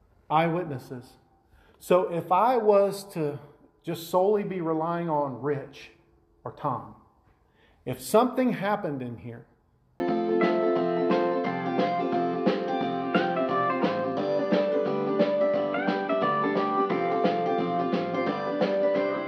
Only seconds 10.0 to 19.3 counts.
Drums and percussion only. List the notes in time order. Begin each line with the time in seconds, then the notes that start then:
10.08 kick, open hi-hat
10.42 snare, open hi-hat
10.76 kick, open hi-hat
11.10 snare, open hi-hat
11.44 kick, open hi-hat
11.78 snare, open hi-hat
12.12 kick, open hi-hat
12.46 snare, open hi-hat
12.81 kick, open hi-hat
13.15 snare, open hi-hat
13.49 kick, open hi-hat
13.83 snare, open hi-hat
14.17 kick, open hi-hat
14.52 snare, open hi-hat
14.86 kick, open hi-hat
15.20 snare, open hi-hat
15.54 kick, open hi-hat
15.87 snare, open hi-hat
16.21 kick, open hi-hat
16.55 snare, open hi-hat
16.90 kick, open hi-hat
17.24 snare, open hi-hat
17.58 kick, open hi-hat
17.92 snare, open hi-hat
18.27 kick, open hi-hat
18.61 snare, open hi-hat
18.95 kick, snare